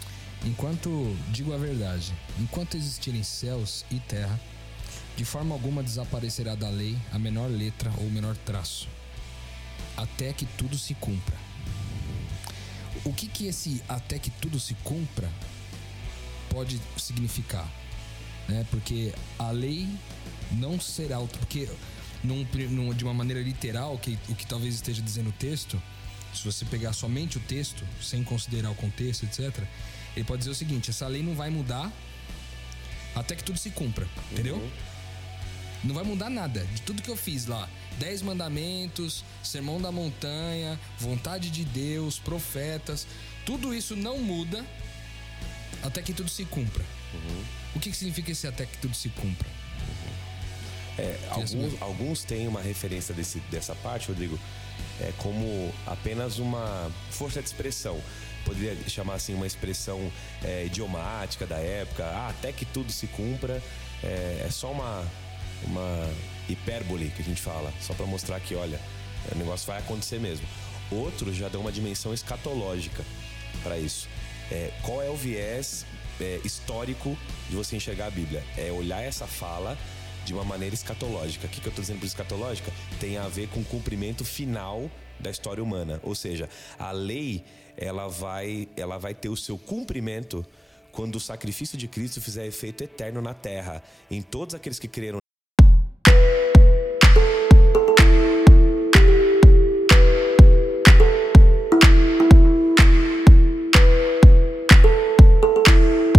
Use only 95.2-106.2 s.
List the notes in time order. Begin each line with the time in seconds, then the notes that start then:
95.59 kick
96.07 B4, kick, clap
96.55 kick
97.03 kick, clap
97.16 A4
97.51 kick
97.75 A4
97.88 A4
97.99 E4, kick, clap
98.47 kick
98.95 G4, kick, clap
99.08 G4
99.43 kick
99.91 B4, kick, clap
100.39 kick
100.87 kick, clap
101.00 A4
101.35 kick
101.72 E4
101.83 kick, clap
102.20 E4
102.31 kick
102.79 kick, clap
103.27 kick
103.75 B4, kick, clap
104.23 kick
104.71 kick, clap
104.84 A4
105.19 kick
105.43 A4
105.56 A4
105.67 E4, kick, clap
106.15 kick